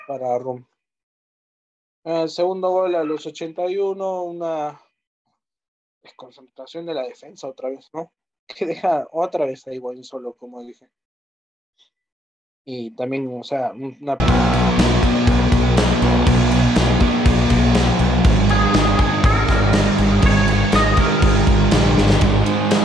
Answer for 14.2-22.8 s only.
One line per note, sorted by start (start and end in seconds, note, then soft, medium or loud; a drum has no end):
14.26 14.67 B1 loud
14.26 14.77 B2 medium
14.26 14.54 F#3 medium
14.26 14.52 B3 medium
14.26 kick loud
14.26 crash medium
14.52 14.78 F#3 medium
14.52 14.79 B3 medium
14.52 crash medium
14.77 14.97 B1 loud
14.77 15.76 B2 medium
14.77 15.03 F#3 medium
14.77 15.01 B3 medium
14.77 snare loud
14.77 crash medium
15.02 15.76 F#3 medium
15.02 15.77 B3 medium
15.02 kick medium
15.02 crash medium
15.27 15.47 B1 loud
15.27 kick loud
15.27 crash medium
15.52 15.91 B1 medium
15.52 kick medium
15.52 crash medium
15.76 16.25 B2 medium
15.76 16.02 F#3 loud
15.76 16.00 B3 loud
15.76 snare loud
15.76 crash medium
16.01 16.21 B1 medium
16.01 16.26 F#3 soft
16.01 16.27 B3 medium
16.01 crash medium
16.26 16.66 B1 loud
16.26 16.74 B2 medium
16.26 16.52 F#3 medium
16.26 16.50 B3 loud
16.26 kick loud
16.26 crash medium
16.51 16.75 F#3 medium
16.51 16.76 B3 medium
16.51 crash medium
16.75 16.96 B1 loud
16.75 17.25 B2 medium
16.75 17.01 F#3 medium
16.75 16.99 B3 medium
16.75 snare loud
16.75 crash medium
17.00 17.74 F#3 medium
17.00 17.75 B3 medium
17.00 kick medium
17.00 crash medium
17.25 17.45 B1 medium
17.25 kick loud
17.25 crash medium
17.50 17.90 B1 medium
17.50 kick medium
17.50 crash medium
17.74 18.23 B2 loud
17.74 18.00 F#3 loud
17.74 17.98 B3 loud
17.74 snare loud
17.74 crash medium
17.99 18.19 B1 medium
17.99 18.24 F#3 medium
17.99 18.23 B3 medium
17.99 crash medium
18.23 18.64 G#1 loud
18.23 18.73 G#2 medium
18.23 18.50 D#3 loud
18.23 18.49 G#3 medium
18.23 kick loud
18.23 crash medium
18.49 18.73 D#3 medium
18.49 18.75 G#3 medium
18.49 19.25 G#4 medium
18.49 crash medium
18.73 18.94 G#1 medium
18.73 19.72 G#2 medium
18.73 18.99 D#3 medium
18.73 18.98 G#3 medium
18.73 snare loud
18.73 crash medium
18.98 19.72 D#3 medium
18.98 19.74 G#3 medium
18.98 kick medium
18.98 crash medium
19.24 19.44 G#1 loud
19.24 19.96 A#4 medium
19.24 kick loud
19.24 crash medium
19.48 19.88 G#1 medium
19.48 kick medium
19.48 snare soft
19.48 crash medium
19.72 20.21 G#2 loud
19.72 19.99 D#3 loud
19.72 19.97 G#3 loud
19.72 snare loud
19.72 crash medium
19.96 20.18 G#1 medium
19.96 20.21 D#3 medium
19.96 20.22 G#3 medium
19.96 20.27 G#4 medium
19.96 crash medium
20.21 20.62 G#1 loud
20.21 20.71 G#2 medium
20.21 20.48 D#3 medium
20.21 20.46 G#3 loud
20.21 kick loud
20.21 crash medium
20.26 20.75 C#5 medium
20.47 20.72 D#3 medium
20.47 20.73 G#3 medium
20.47 crash medium
20.72 20.92 G#1 medium
20.72 21.22 G#2 medium
20.72 20.97 D#3 medium
20.72 20.95 G#3 medium
20.72 20.99 D#5 loud
20.72 snare loud
20.72 crash medium
20.96 21.71 D#3 medium
20.96 21.72 G#3 medium
20.96 21.94 A#4 loud
20.96 kick medium
20.96 crash medium
21.22 21.42 G#1 medium
21.22 kick loud
21.22 crash medium
21.47 21.67 G#1 medium
21.47 kick medium
21.47 crash medium
21.71 21.94 A#1 medium
21.71 22.19 G#2 medium
21.71 21.96 D#3 loud
21.71 21.94 G#3 loud
21.71 snare loud
21.71 crash medium
21.96 22.19 G#1 medium
21.96 22.20 D#3 medium
21.96 22.19 G#3 medium
21.96 snare medium
22.10 snare medium
22.21 22.41 G#1 loud
22.21 22.70 G#2 medium
22.21 22.71 D#3 medium
22.21 22.72 G#3 medium
22.21 kick loud
22.21 ride medium
22.46 ride medium
22.71 22.84 G#2 medium
22.71 22.84 D#3 medium
22.71 22.84 G#3 medium
22.71 snare loud
22.71 ride medium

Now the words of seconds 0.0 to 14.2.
para Rum. El segundo gol a los 81, una desconcentración de la defensa otra vez, ¿no? Que deja otra vez a Higuaín solo, como dije y también, o sea, una